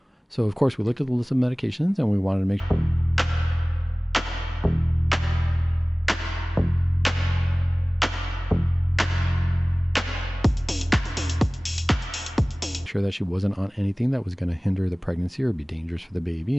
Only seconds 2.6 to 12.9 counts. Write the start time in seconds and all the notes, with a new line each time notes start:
2.70 E1
3.19 clap
4.15 clap
4.64 E1
5.12 clap
6.09 clap
6.57 F1
7.06 clap
8.02 clap
8.51 F1
8.99 clap
9.96 clap
10.44 E1, kick, closed hi-hat
10.57 closed hi-hat
10.69 mid tom, open hi-hat
10.81 closed hi-hat
10.93 kick, clap, closed hi-hat
11.05 closed hi-hat, mid tom
11.17 mid tom, open hi-hat
11.30 closed hi-hat
11.41 kick, closed hi-hat
11.54 closed hi-hat
11.65 open hi-hat
11.78 closed hi-hat
11.90 kick, clap, closed hi-hat
12.02 closed hi-hat
12.14 open hi-hat
12.26 closed hi-hat
12.38 E1, kick, closed hi-hat
12.51 closed hi-hat
12.62 mid tom, open hi-hat
12.75 closed hi-hat